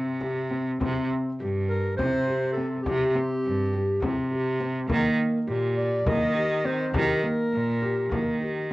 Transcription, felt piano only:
Already playing: C4
0.20 G4
0.51 C4
0.81 C4
1.40 G4
1.98 C4
2.28 G4
2.57 C4
2.86 G4
3.15 C4
3.73 G4
4.03 C4
4.31 G4
4.60 C4
4.89 A#3
5.47 G4
6.06 A#3
6.35 G4
6.64 C4
6.94 G4
7.23 A#3
7.82 G4
8.11 A#3
8.41 G4

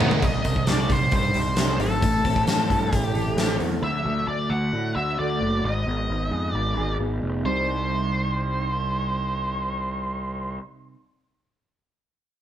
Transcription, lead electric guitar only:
0.24 D#5
0.70 D5
0.92 C5
1.16 C5
1.81 A4
2.97 G4
3.84 E5
4.28 D5
4.50 F#5
4.96 E5
5.19 D5
5.65 D#5
6.51 D5
7.46 C5

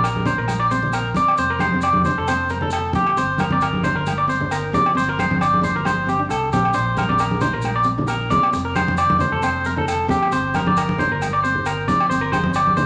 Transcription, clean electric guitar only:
0.04 A#4
0.26 C5
0.38 A#4
0.60 D5
0.71 C5
0.94 A#4
1.17 D5
1.39 C5
1.50 A#4
1.60 C5
1.83 D5
2.06 C5
2.18 A4
2.28 C5
2.50 A#4
2.62 A4
2.73 A4
2.95 G4
3.18 C5
3.40 A#4
3.52 D5
3.63 A#4
3.84 C5
3.96 A#4
4.18 D5
4.29 C5
4.52 A#4
4.74 D5
4.97 C5
5.09 A#4
5.19 C5
5.42 D5
5.64 C5
5.76 A#4
5.86 C5
6.09 G4
6.30 A4
6.53 G4
6.74 C5
6.98 A#4
7.09 D5
7.20 A#4
7.41 C5
7.53 A#4
7.76 D5
8.08 A#4
8.30 D5
8.53 muted clean electric guitar stroke
8.65 A#4
8.76 C5
8.98 D5
9.21 C5
9.32 A4
9.43 C5
9.66 A#4
9.78 A4
9.89 A4
10.10 G4
10.32 C5
10.56 A#4
10.67 D5
10.78 A#4
10.99 C5
11.12 A#4
11.33 D5
11.44 C5
11.66 A#4
11.88 D5
12.10 C5
12.21 A#4
12.32 C5
12.56 D5
12.77 C5

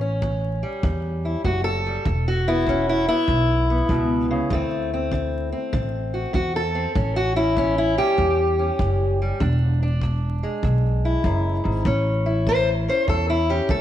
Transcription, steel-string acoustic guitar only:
Already playing: A2 C#5
0.01 C#4
0.22 A2
0.63 G3
0.84 A2
1.25 E4
1.45 A2 F#4
1.64 A4
1.87 G3
2.06 E2
2.28 F#4
2.48 B3 E4
2.67 E2 C#4
2.89 E4
3.08 B3 E4
3.29 E2
3.70 B3
3.90 B2
4.31 C#3
4.53 D3 A3 C4
4.94 C4
5.12 D3
5.52 C4
5.73 D3
6.14 F#4
6.33 D3 F#4
6.56 A4
6.75 C4
6.95 A2 C#4
7.16 F#4
7.36 C#4 E4
7.57 A2 C#4
7.78 E4
7.98 G3 G4
8.18 A2
8.59 C#4
8.79 A2
9.22 G3
9.41 E2 D4
9.83 D4
10.03 E2
10.43 G#3
10.64 E2
11.05 E4
11.25 F#2
11.64 G#2
11.86 A2 C#4
12.26 E4
12.47 A3 C5
12.88 C#4 C5
13.08 E2 A4
13.30 E4
13.50 C#4 G4
13.70 A3 A4

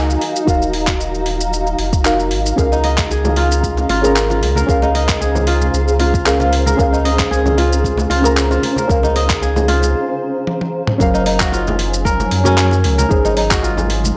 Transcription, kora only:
2.72 D#4
2.84 D#5
3.11 G#4
3.37 F4
3.89 F4
4.30 F4
4.56 A#4
4.82 D#4
4.95 D#5
5.21 G#4
5.47 F4
5.99 F4
6.40 F4
6.66 A#4
6.92 D#4
7.05 D#5
7.31 G#4
7.58 F4
8.10 F4
8.51 F4
8.77 A#4
9.03 D#4
9.16 D#5
9.42 G#4
9.68 F4
11.14 D#4
11.26 D#4
11.40 F#4
11.52 F4
12.05 A#4
12.45 C#4
12.98 A#4
13.25 D#4
13.37 D#4
13.51 F#4
13.63 F4

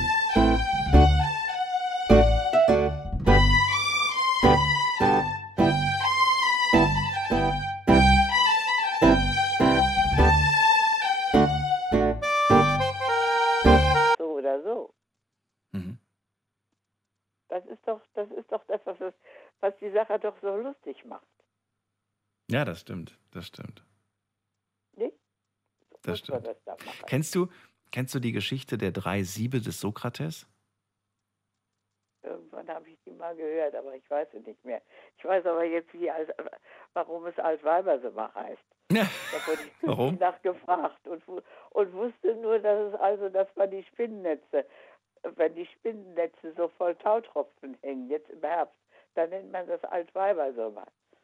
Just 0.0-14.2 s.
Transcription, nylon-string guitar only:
0.35 E3 A3 C4 E4
0.93 D3 A3 D4 F#4
2.10 D3 A3 D4 F#4
2.68 D3 A3 D4 F#4
3.26 B2 D3 G3 B3 G4
4.43 B2 D3 G3 B3 G4
5.00 B2 D3 G3 B3 G4
5.58 G3 B3 E4
6.73 G3 B3 E4
7.30 G3 B3 E4
7.87 C3 E3 G3 C4 E4
9.02 C3 E3 G3 C4 E4
9.60 C3 E3 G3 C4 E4
10.18 D3 G3 B3 G4
11.34 D3 A3 D4 F#4
11.92 D3 A3 D4 F#4
12.50 D3 G3 A#3 D4 G4
13.64 D3 G3 A#3 D4 G4

